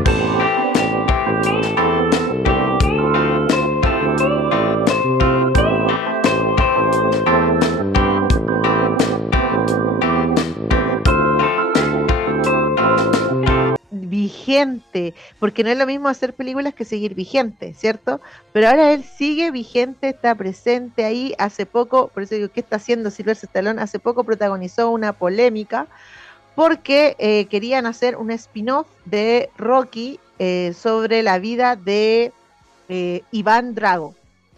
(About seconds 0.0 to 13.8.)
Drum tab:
CC |x---------------|----------------|----------------|----------------|
HH |----x---x---x---|x---x---x---x---|x---x---x---x---|x---x---x---x---|
SD |----o----o--o---|----o-------o---|----o----o--o---|----o-------o---|
BD |o-----o-------o-|o-----o-------o-|o-----o-------o-|o-----o-------o-|

CC |----------------|
HH |x---x---x---x---|
SD |----o------oo---|
BD |o-----o-------o-|